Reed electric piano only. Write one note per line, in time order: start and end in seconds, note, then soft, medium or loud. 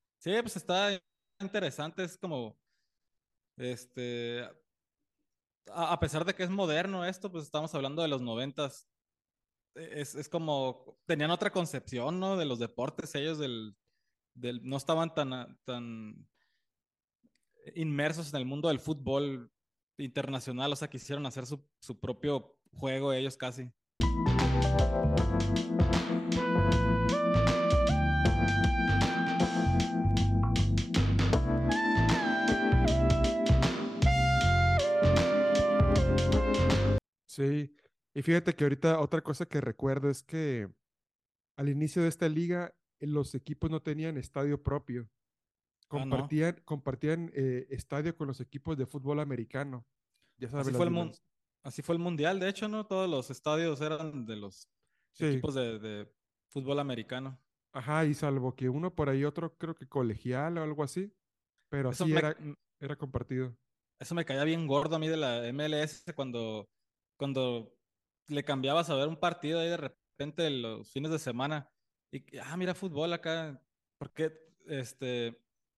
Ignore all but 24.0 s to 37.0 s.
24.00 25.20 E3 medium
24.00 25.18 A3 medium
24.00 25.19 B3 medium
24.00 25.20 D#4 medium
24.00 25.20 E4 loud
24.00 24.24 B5 medium
24.26 24.41 G4 medium
24.26 24.40 A5 medium
24.42 24.63 B4 medium
24.42 24.63 G5 medium
24.65 24.79 D5 medium
24.65 24.79 G5 medium
24.81 25.02 C5 medium
24.81 25.16 E5 medium
25.03 25.39 B4 medium
25.17 25.73 F3 loud
25.17 25.74 A3 loud
25.17 25.74 B3 medium
25.17 25.75 E4 loud
25.79 26.49 F3 medium
25.79 26.49 A3 medium
25.79 26.50 B3 medium
25.79 26.50 E4 medium
26.56 27.95 F3 medium
26.56 27.96 A3 medium
26.56 27.96 B3 medium
26.56 27.97 E4 medium
28.25 29.33 F3 medium
28.25 29.34 A3 medium
28.25 28.34 A#3 medium
28.25 29.35 E4 medium
28.33 29.38 B3 medium
29.40 30.85 F3 medium
29.40 30.85 A3 medium
29.40 30.86 B3 medium
29.40 30.86 E4 medium
31.33 32.41 A3 loud
31.33 32.41 B3 loud
31.33 32.42 D4 loud
31.33 32.42 E4 loud
32.48 33.93 A3 medium
32.48 33.93 B3 medium
32.48 33.94 D4 medium
32.48 33.94 G4 medium
35.02 35.72 G#3 medium
35.02 35.72 C4 medium
35.02 35.73 D4 medium
35.02 35.73 F4 medium
35.79 36.29 G#3 medium
35.79 36.30 C4 medium
35.79 36.30 D4 medium
35.79 36.31 G4 medium
36.33 36.98 G#3 medium
36.33 36.98 C4 medium
36.33 36.98 D4 medium
36.33 36.98 G#4 medium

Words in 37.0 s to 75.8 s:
Sí, y fíjate que ahorita otra cosa que recuerdo es que al inicio de esta liga los equipos no tenían estadio propio. Ah, no. compartían, compartían eh, estadio con los equipos de fútbol americano. Ya sabes, Así fue el mun- dimensiones. así fue el mundial, de hecho, ¿no? Todos los estadios eran de los Sí, equipos de, de fútbol americano. ajá, y salvo que uno por ahí, otro creo que colegial o algo así, pero Eso así me, era, era compartido. eso me caía bien gordo a mí de la MLS cuando, cuando le cambiabas a ver un partido ahí de repente los fines de semana y, ah, mira fútbol acá, porque este,